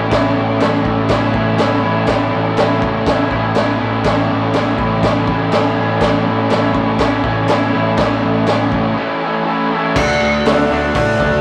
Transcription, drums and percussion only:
0.11 kick, snare, crash
0.60 snare, crash
0.85 kick
1.09 kick, snare, crash
1.34 kick
1.58 snare, crash
2.07 kick, snare, crash
2.57 snare, crash
2.82 kick
3.06 kick, snare, crash
3.31 kick
3.55 snare, crash
4.04 kick, snare, crash
4.54 snare, crash
4.78 kick
5.03 kick, snare, crash
5.27 kick
5.52 snare, crash
6.01 kick, snare, crash
6.50 snare, crash
6.75 kick
6.99 kick, snare, crash
7.24 kick
7.48 snare, crash
7.97 kick, snare, crash
8.47 snare, crash
8.72 kick
9.96 kick, crash
10.46 snare, open hi-hat
10.95 kick, open hi-hat
11.20 kick

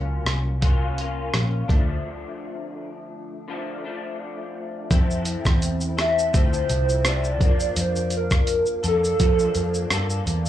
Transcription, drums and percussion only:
0.26 cross-stick, closed hi-hat
0.62 kick, closed hi-hat
0.98 closed hi-hat
1.34 cross-stick, closed hi-hat
1.69 kick, closed hi-hat
4.91 kick, closed hi-hat, shaker
5.10 shaker
5.25 closed hi-hat, shaker
5.45 kick, cross-stick, shaker
5.62 closed hi-hat, shaker
5.81 shaker
5.99 cross-stick, closed hi-hat, shaker
6.19 shaker
6.34 kick, closed hi-hat, shaker
6.53 shaker
6.70 closed hi-hat, shaker
6.89 shaker
7.05 cross-stick, closed hi-hat, shaker
7.24 shaker
7.41 kick, closed hi-hat, shaker
7.60 shaker
7.76 closed hi-hat, shaker
7.96 shaker
8.10 closed hi-hat, shaker
8.31 kick, cross-stick, shaker
8.47 closed hi-hat, shaker
8.66 shaker
8.84 closed hi-hat, shaker
9.04 shaker
9.20 kick, closed hi-hat, shaker
9.39 shaker
9.55 closed hi-hat, shaker
9.74 shaker
9.90 cross-stick, closed hi-hat, shaker
10.10 shaker
10.27 closed hi-hat, shaker

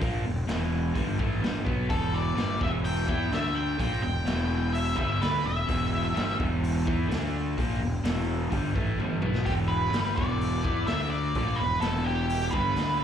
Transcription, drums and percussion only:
0.01 kick, open hi-hat
0.48 snare, open hi-hat
0.95 kick, open hi-hat
1.19 kick
1.43 snare, open hi-hat
1.67 kick
1.90 kick, open hi-hat
2.37 snare, open hi-hat
2.61 kick
2.85 open hi-hat
3.09 kick
3.32 snare, open hi-hat
3.80 kick, open hi-hat
4.27 snare, open hi-hat
4.74 open hi-hat
4.98 kick
5.22 snare, open hi-hat
5.69 kick, open hi-hat
6.16 snare, open hi-hat
6.40 kick
6.64 open hi-hat
6.87 kick
7.11 snare, open hi-hat
7.58 kick, open hi-hat
8.05 snare, open hi-hat
8.52 kick, open hi-hat
8.76 kick
9.00 high tom
9.22 mid tom
9.35 snare
9.46 kick, open hi-hat
9.93 snare, open hi-hat
10.18 kick
10.41 open hi-hat
10.65 kick
10.87 snare, open hi-hat
11.35 kick, open hi-hat
11.82 snare, open hi-hat
12.30 open hi-hat
12.53 kick
12.76 snare, open hi-hat

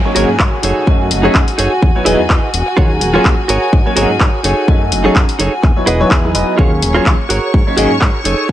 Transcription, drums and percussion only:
0.16 open hi-hat
0.39 kick, clap
0.63 open hi-hat
0.87 kick
1.11 open hi-hat
1.35 kick, clap
1.48 open hi-hat
1.59 open hi-hat
1.82 kick
2.06 open hi-hat
2.30 kick, clap
2.54 open hi-hat
2.78 kick
3.01 open hi-hat
3.25 kick, clap
3.49 open hi-hat
3.73 kick
3.97 open hi-hat
4.20 kick, clap
4.44 open hi-hat
4.68 kick
4.92 open hi-hat
5.16 kick, clap
5.29 open hi-hat
5.40 open hi-hat
5.63 kick, clap
5.87 open hi-hat
6.11 kick, clap
6.35 open hi-hat
6.59 kick
6.82 open hi-hat
7.06 kick, clap
7.30 open hi-hat
7.54 kick
7.78 open hi-hat
8.01 kick, clap
8.25 open hi-hat
8.49 kick

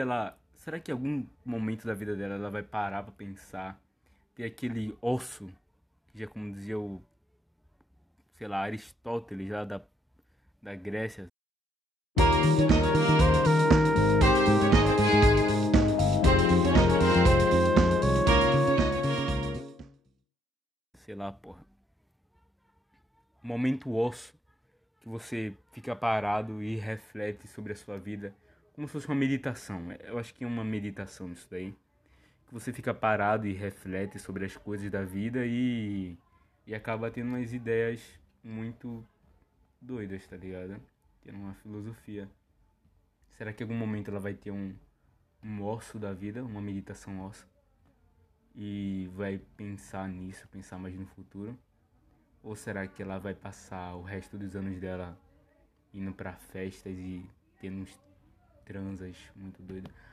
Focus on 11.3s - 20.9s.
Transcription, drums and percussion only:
12.18 kick, closed hi-hat
12.32 closed hi-hat
12.43 open hi-hat
12.58 closed hi-hat
12.69 kick, snare
12.83 closed hi-hat
12.95 open hi-hat
13.08 closed hi-hat
13.19 kick, closed hi-hat
13.33 closed hi-hat
13.45 open hi-hat
13.59 closed hi-hat
13.70 kick, snare
13.85 closed hi-hat
13.96 open hi-hat
14.09 closed hi-hat
14.21 kick, closed hi-hat
14.35 closed hi-hat
14.45 open hi-hat
14.61 closed hi-hat
14.72 kick, snare
14.86 closed hi-hat
14.97 open hi-hat
15.11 closed hi-hat
15.22 kick, closed hi-hat
15.37 closed hi-hat
15.48 open hi-hat
15.62 closed hi-hat
15.74 kick, snare
15.88 closed hi-hat
15.99 open hi-hat
16.13 closed hi-hat
16.24 kick, closed hi-hat
16.38 closed hi-hat
16.49 open hi-hat
16.64 closed hi-hat
16.75 kick, snare
16.89 closed hi-hat
17.00 open hi-hat
17.14 closed hi-hat
17.25 kick, closed hi-hat
17.39 closed hi-hat
17.51 open hi-hat
17.65 closed hi-hat
17.77 kick, snare
17.91 closed hi-hat
18.02 open hi-hat
18.15 closed hi-hat
18.27 kick, closed hi-hat
18.41 closed hi-hat
18.52 open hi-hat
18.67 closed hi-hat
18.78 kick, snare
18.92 closed hi-hat
19.03 open hi-hat
19.17 closed hi-hat
19.28 kick, closed hi-hat
19.43 closed hi-hat
19.54 open hi-hat
19.68 closed hi-hat
19.79 kick, snare
19.94 closed hi-hat
20.04 open hi-hat
20.18 closed hi-hat

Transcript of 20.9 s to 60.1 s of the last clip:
sei lá, porra. Momento osso, que você fica parado e reflete sobre a sua vida, como se fosse uma meditação. Eu acho que é uma meditação isso daí. Que você fica parado e reflete sobre as coisas da vida e, e acaba tendo umas ideias muito doidas, tá ligado? Tendo uma filosofia. Será que em algum momento ela vai ter um, um osso da vida, uma meditação ossa? e vai pensar nisso, pensar mais no futuro? Ou será que ela vai passar o resto dos anos dela indo para festas e tendo uns transas muito doidos?